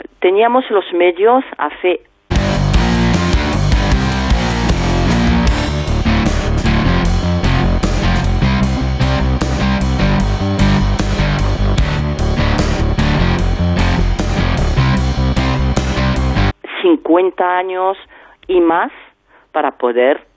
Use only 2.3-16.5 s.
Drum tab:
CC |x-x-x-x-x-x-x-x-|x-x-x-x-x-x-----|x---x---x---x---|x---x---x---x---|
SD |--------o-------|--------o---o---|--------o--o----|--------o--o----|
FT |----------------|--------------o-|----------------|----------------|
BD |o---o-----o---o-|o---o---o-------|o---------------|----------------|

CC |x---x---x---x---|x---x---x---x---|x---x---x---x---|x---x---x---x---|
SD |--------o-------|--------o-------|--------o-------|--------o-------|
FT |----------------|----------------|----------------|----------------|
BD |----------------|----------------|o---------------|----------------|

CC |x---x---x---x---|
SD |--------o-------|
FT |----------------|
BD |----------------|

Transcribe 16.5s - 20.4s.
50 años y más para poder